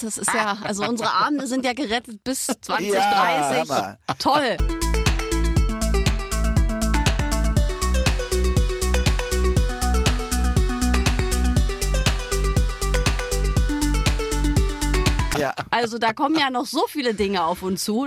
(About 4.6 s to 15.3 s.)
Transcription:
4.69 synth arpeggio sound E4, closed hi-hat, shaker
4.81 sub bass A1, synth arpeggio sound E4, open hi-hat, shaker
4.94 synth arpeggio sound A4, finger snap, closed hi-hat, shaker
5.06 synth arpeggio sound E4, kick, clap, closed hi-hat, shaker
5.19 synth arpeggio sound A4, finger snap, closed hi-hat, shaker
5.31 sub bass A1, synth arpeggio sound E4, open hi-hat, shaker
5.44 synth arpeggio sound E4, shaker
5.56 synth arpeggio sound A4, kick, closed hi-hat, shaker
5.69 synth arpeggio sound A3, closed hi-hat, shaker
5.81 sub bass A1, synth arpeggio sound A3, open hi-hat, shaker
5.94 synth arpeggio sound G4, closed hi-hat, shaker
6.07 synth arpeggio sound A3, kick, clap, closed hi-hat, shaker
6.19 synth arpeggio sound G4, closed hi-hat, shaker
6.32 sub bass A1, synth arpeggio sound A3, open hi-hat, shaker
6.44 synth arpeggio sound A3, closed hi-hat, shaker
6.57 synth arpeggio sound E4, kick, closed hi-hat, shaker
6.69 synth arpeggio sound A3, closed hi-hat, shaker
6.82 sub bass A1, synth arpeggio sound A3, open hi-hat, shaker
6.94 synth arpeggio sound D4, finger snap, clap, closed hi-hat, shaker
7.07 synth arpeggio sound A3, kick, clap, closed hi-hat, shaker
7.19 synth arpeggio sound D4, finger snap, kick, closed hi-hat, shaker
7.32 sub bass A1, synth arpeggio sound A3, open hi-hat, shaker
7.44 synth arpeggio sound A3, closed hi-hat, shaker
7.57 synth arpeggio sound D5, kick, closed hi-hat, ride, shaker
7.69 synth arpeggio sound F#4, closed hi-hat, shaker
7.82 sub bass B1, synth arpeggio sound F#4, open hi-hat, shaker
7.94 synth arpeggio sound C5, closed hi-hat, shaker
8.07 synth arpeggio sound F#4, kick, clap, closed hi-hat, ride, shaker
8.19 synth arpeggio sound B4, closed hi-hat, shaker
8.32 sub bass B1, synth arpeggio sound F#4, open hi-hat, shaker
8.44 synth arpeggio sound F#4, closed hi-hat, shaker
8.57 synth arpeggio sound B4, kick, closed hi-hat, ride, shaker
8.69 synth arpeggio sound F#4, closed hi-hat, shaker
8.82 sub bass B1, synth arpeggio sound F#4, open hi-hat, shaker
8.94 synth arpeggio sound B4, finger snap, closed hi-hat, shaker
9.07 synth arpeggio sound F#4, kick, clap, closed hi-hat, ride, shaker
9.19 synth arpeggio sound B4, finger snap, closed hi-hat, shaker
9.32 sub bass B1, synth arpeggio sound F#4, open hi-hat, shaker
9.44 synth arpeggio sound F#4, shaker
9.57 synth arpeggio sound B4, kick, closed hi-hat, ride, shaker
9.69 synth arpeggio sound B3, closed hi-hat, shaker
9.82 sub bass B1, synth arpeggio sound B3, open hi-hat, shaker
9.94 synth arpeggio sound A4, closed hi-hat, shaker
10.06 synth arpeggio sound B3, kick, clap, closed hi-hat, ride, shaker
10.19 synth arpeggio sound A4, closed hi-hat, shaker
10.32 sub bass B1, synth arpeggio sound B3, open hi-hat, shaker
10.44 synth arpeggio sound B3, closed hi-hat, shaker
10.56 synth arpeggio sound F#4, kick, closed hi-hat, ride, shaker
10.69 synth arpeggio sound B3, closed hi-hat, shaker
10.82 sub bass B1, synth arpeggio sound B3, open hi-hat, shaker
10.94 synth arpeggio sound G4, finger snap, clap, closed hi-hat, shaker
11.06 synth arpeggio sound B3, kick, clap, closed hi-hat, ride, shaker
11.19 synth arpeggio sound F#4, finger snap, kick, closed hi-hat, shaker
11.31 sub bass B1, synth arpeggio sound B3, open hi-hat, shaker
11.44 synth arpeggio sound B3, shaker
11.57 synth arpeggio sound D5, kick, closed hi-hat, ride, shaker
11.69 synth arpeggio sound G4, closed hi-hat, shaker
11.82 sub bass G1, synth arpeggio sound G4, open hi-hat, shaker
11.94 synth arpeggio sound C5, closed hi-hat, shaker
12.07 synth arpeggio sound G4, kick, clap, closed hi-hat, ride, shaker
12.19 synth arpeggio sound B4, closed hi-hat, shaker
12.32 sub bass G1, synth arpeggio sound G4, open hi-hat, shaker
12.44 synth arpeggio sound G4, closed hi-hat, shaker
12.56 synth arpeggio sound B4, kick, closed hi-hat, ride, shaker
12.69 synth arpeggio sound G4, closed hi-hat, shaker
12.82 sub bass G1, synth arpeggio sound G4, open hi-hat, shaker
12.94 synth arpeggio sound B4, finger snap, closed hi-hat, shaker
13.07 synth arpeggio sound G4, kick, clap, closed hi-hat, ride, shaker
13.19 synth arpeggio sound B4, finger snap, closed hi-hat, shaker
13.31 sub bass G1, synth arpeggio sound G4, open hi-hat, shaker
13.44 synth arpeggio sound G4, shaker
13.57 synth arpeggio sound B4, kick, closed hi-hat, ride, shaker
13.69 synth arpeggio sound D4, closed hi-hat, shaker
13.82 sub bass G1, synth arpeggio sound D4, open hi-hat, shaker
13.94 synth arpeggio sound A4, closed hi-hat, shaker
14.07 synth arpeggio sound D4, kick, clap, closed hi-hat, ride, shaker
14.19 synth arpeggio sound A4, closed hi-hat, shaker
14.31 sub bass G1, synth arpeggio sound D4, open hi-hat, shaker
14.44 synth arpeggio sound D4, closed hi-hat, shaker
14.56 synth arpeggio sound G4, kick, closed hi-hat, ride, shaker
14.69 synth arpeggio sound D4, closed hi-hat, shaker
14.81 sub bass G1, synth arpeggio sound D4, open hi-hat, shaker
14.94 synth arpeggio sound F#4, finger snap, clap, closed hi-hat, shaker
15.07 synth arpeggio sound D4, kick, clap, closed hi-hat, ride, shaker
15.19 synth arpeggio sound E4, finger snap, kick, closed hi-hat, shaker

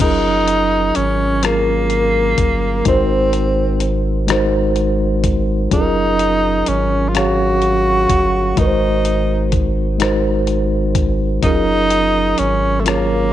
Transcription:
0.00 sub bass F#1, tine electric piano F#3 C#4 F4 G#4 A#4, tenor saxophone D#4, kick, closed hi-hat, crash
0.48 closed hi-hat
0.95 sub bass G#1, tenor saxophone C#4, closed hi-hat
1.41 tine electric piano F#3 C#4 F4 G#4, tenor saxophone A#3, cross-stick, closed hi-hat
1.46 tine electric piano A#4
1.90 closed hi-hat
2.38 sub bass G1, kick, closed hi-hat
2.85 sub bass G#1, tine electric piano G#3 D#4 F#4 A#4, tenor saxophone C4, kick, closed hi-hat
2.89 tine electric piano C5
3.33 closed hi-hat
3.80 closed hi-hat
4.27 tine electric piano G#3 D#4 F#4 A#4, cross-stick, closed hi-hat
4.32 tine electric piano C5
4.76 closed hi-hat
5.24 kick, closed hi-hat
5.70 sub bass F#1, tine electric piano F#3 C#4 F4 G#4, tenor saxophone D#4, kick, closed hi-hat
5.75 tine electric piano A4
5.81 tine electric piano A#4
6.19 closed hi-hat
6.66 sub bass G#1, tenor saxophone C#4, closed hi-hat
7.09 tenor saxophone F4
7.13 tine electric piano F#3 C#4 G#4 F5, tenor saxophone F#4, cross-stick, closed hi-hat
7.18 tine electric piano C#5
7.62 closed hi-hat
8.09 sub bass G1, kick, closed hi-hat
8.56 sub bass G#1, tine electric piano G#3 D#4 F#4 A#4, tenor saxophone D#4, kick, closed hi-hat
8.60 tine electric piano B4
8.67 tine electric piano C5
9.05 closed hi-hat
9.52 kick, closed hi-hat
9.98 tine electric piano G#3 D#4 F#4 A#4, cross-stick, closed hi-hat
10.03 tine electric piano C5
10.47 closed hi-hat
10.95 kick, closed hi-hat
11.41 sub bass F#1, tine electric piano F#3 C#4 F4 G#4, tenor saxophone D#4, kick, closed hi-hat
11.46 tine electric piano A#4
11.90 closed hi-hat
12.38 sub bass G#1, tenor saxophone C#4, closed hi-hat
12.80 tine electric piano F#3, tenor saxophone A3
12.85 tenor saxophone A#3, tine electric piano C#4 F4 G#4 C#5, cross-stick, closed hi-hat

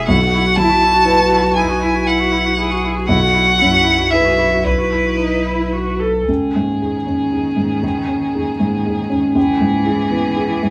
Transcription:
0.07 felt piano B1, sub bass B1, viola E4, cello F#4, violin F#5
0.21 viola F#4
0.34 viola E4
0.47 viola F#4
0.57 felt piano F#3, viola E4, cello E4, violin A5
0.69 viola F#4
0.81 viola E4, cello F#4
0.94 viola F#4
1.05 felt piano E4 B4, viola E4
1.18 viola F#4
1.30 viola E4
1.43 viola F#4
1.55 cello D#4, viola E4, violin G#5
1.69 viola F#4
1.82 viola E4, cello E4
1.95 viola F#4
2.06 viola E4, violin F#5
2.20 viola F#4
2.32 viola E4
2.45 viola F#4
2.58 viola E4, cello G#4
2.71 viola F#4
2.84 viola E4
2.96 viola F#4
3.07 felt piano B1, viola E4, cello F#4, violin F#5
3.21 viola F#4
3.34 viola E4
3.47 viola F#4
3.59 felt piano F#2, viola E4, cello E4
3.72 viola F#4
3.84 viola E4
3.98 viola F#4
4.10 viola E4, felt piano E4 B4, cello G#4, violin E5
4.24 viola F#4
4.38 viola E4, cello F#4
4.52 viola F#4
4.65 sub bass B1, viola E4, cello E4, violin B4
4.79 viola F#4
4.92 viola E4
5.06 viola F#4
5.19 viola D#4
5.47 viola E4
5.73 viola F#4
6.00 viola A4
6.27 felt piano C#2, cello D#3, violin G#4
6.56 felt piano G#2
6.82 felt piano D#4 G#4
7.06 felt piano C#4
7.32 felt piano D#4 G#4
7.56 felt piano G#2
7.82 felt piano C#2
8.08 felt piano C#4
8.35 felt piano D#4 G#4
8.60 felt piano G#2
8.85 felt piano D#4 G#4
9.10 felt piano C#4
9.35 felt piano C#2, cello E3, violin G#4
9.61 felt piano G#2
9.85 felt piano E4 G#4
10.10 felt piano B3
10.36 felt piano E4 G#4
10.63 felt piano G#2

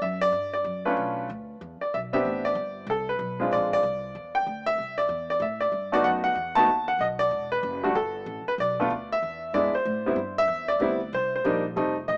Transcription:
0.02 upright bass F#2, grand piano E5
0.21 grand piano D5
0.32 upright bass G2
0.54 grand piano D5
0.64 upright bass F#2
0.85 grand piano A3 C#4 D4 F4 B4
0.97 upright bass B1
1.30 upright bass D2
1.61 upright bass E2
1.81 grand piano D5, muted upright bass stroke
1.94 upright bass B1, grand piano E5
2.13 grand piano B3 C4 D4 G4 E5
2.25 upright bass A1
2.45 grand piano D5
2.55 upright bass G1
2.87 upright bass C2, grand piano A4
3.09 grand piano B4
3.19 upright bass B1
3.40 grand piano G#3 C4 D4 F4
3.51 upright bass A#1, grand piano D5
3.73 grand piano D5
3.83 upright bass C2
4.15 upright bass E2
4.35 grand piano G5
4.47 upright bass D2
4.66 grand piano E5
4.78 upright bass C2
4.98 grand piano D5
5.09 upright bass E2
5.30 grand piano D5
5.40 upright bass A2, grand piano E5
5.61 grand piano D5
5.72 upright bass G2
5.92 grand piano A3 B3 D#4 F#4 D5
6.04 upright bass F#2, grand piano F#5
6.24 grand piano F#5
6.35 upright bass E2
6.55 grand piano A3 B3 D#4 F#4 A5
6.66 upright bass D#2
6.88 grand piano F#5
6.99 upright bass B1, grand piano D#5
7.19 grand piano D5
7.31 upright bass E1
7.52 grand piano B4
7.63 upright bass F#1
7.83 grand piano G3 A3 D4 F#4
7.95 upright bass G1, grand piano A4
8.26 upright bass A1
8.47 grand piano B4, muted upright bass stroke
8.58 upright bass B1, grand piano D5
8.80 grand piano A3 B3 D4 F4
8.90 upright bass D2
9.12 grand piano E5
9.22 upright bass E2
9.53 upright bass G#2, grand piano G#3 B3 D4 E4 D5
9.74 grand piano C5, muted upright bass stroke
9.85 upright bass A2
10.06 grand piano G3 B3 C4 E4
10.16 upright bass G2
10.38 grand piano E5
10.48 upright bass E2
10.68 grand piano D5
10.80 upright bass D2, grand piano G3 B3 C4 E4
11.13 upright bass C2, grand piano C5
11.36 grand piano C5
11.44 upright bass A#1, grand piano G3 A#3 D4 D#4
11.76 upright bass F1, grand piano G3 A3 C4 D#4
12.08 upright bass A1, grand piano D#5

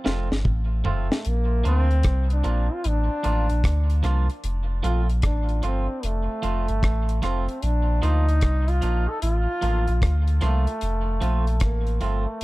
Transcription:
0.04 sub bass F1, clean electric guitar F3 A3 C4 F4, snare
0.32 sub bass G1, snare
0.45 sub bass A1, kick, mid tom
0.84 sub bass F1, clean electric guitar F3 A3 C4 F4, trombone A3, floor tom
1.12 snare
1.25 sub bass A#1, trombone A#3, closed hi-hat
1.64 sub bass D2, clean electric guitar F3 A#3 D4 F4, trombone C4, closed hi-hat
1.91 closed hi-hat
2.03 sub bass C2, kick, cross-stick, closed hi-hat
2.30 trombone D4, closed hi-hat
2.44 sub bass A#1, clean electric guitar F3 A#3 D4 F4, closed hi-hat
2.73 trombone F4
2.84 sub bass A1, trombone D4, closed hi-hat
3.23 sub bass A1, clean electric guitar F3 A#3 D4 F4, closed hi-hat
3.50 sub bass A#1, muted clean electric guitar stroke, closed hi-hat
3.64 sub bass D2, kick, cross-stick, closed hi-hat
3.90 closed hi-hat
4.03 sub bass C2, clean electric guitar F3 A#3 D4 F4, cross-stick, closed hi-hat
4.30 closed hi-hat
4.44 sub bass F1, closed hi-hat
4.83 sub bass A#1, clean electric guitar F3 A3 C4 F4, trombone F4, closed hi-hat
5.10 closed hi-hat
5.22 sub bass A1, trombone D4, kick, cross-stick, closed hi-hat
5.49 closed hi-hat
5.62 sub bass G1, clean electric guitar F3 A3 C4 F4, trombone C4, closed hi-hat
6.03 sub bass F1, trombone A3, closed hi-hat
6.42 sub bass F1, clean electric guitar F3 A3 C4 F4, closed hi-hat
6.68 sub bass G1, muted clean electric guitar stroke, closed hi-hat
6.83 sub bass A1, kick, cross-stick, closed hi-hat
7.09 closed hi-hat
7.22 sub bass F1, clean electric guitar F3 A3 C4 F4, trombone C4, cross-stick, closed hi-hat
7.49 closed hi-hat
7.62 sub bass A#1, trombone D4, closed hi-hat
8.02 sub bass D2, clean electric guitar F3 A#3 D4 F4, trombone D#4, closed hi-hat
8.29 closed hi-hat
8.41 sub bass C2, kick, cross-stick, closed hi-hat
8.68 trombone F4, closed hi-hat
8.82 sub bass A#1, clean electric guitar F3 A#3 D4 F4, closed hi-hat
9.08 trombone A4
9.22 sub bass A1, trombone F4, closed hi-hat
9.61 sub bass A1, clean electric guitar F3 A#3 D4 F4, closed hi-hat
9.87 sub bass A#1, closed hi-hat
10.02 sub bass D2, kick, cross-stick, closed hi-hat
10.28 closed hi-hat
10.41 sub bass C2, clean electric guitar F3 A#3 D4 F4, trombone A3, cross-stick, closed hi-hat
10.67 closed hi-hat
10.81 sub bass F1, closed hi-hat
11.21 sub bass A#1, clean electric guitar F3 A3 C4 F4, closed hi-hat
11.47 closed hi-hat
11.60 sub bass A1, trombone A#3, kick, cross-stick, closed hi-hat
11.87 closed hi-hat
12.01 sub bass G1, clean electric guitar F3 A3 C4 F4, trombone A3, closed hi-hat

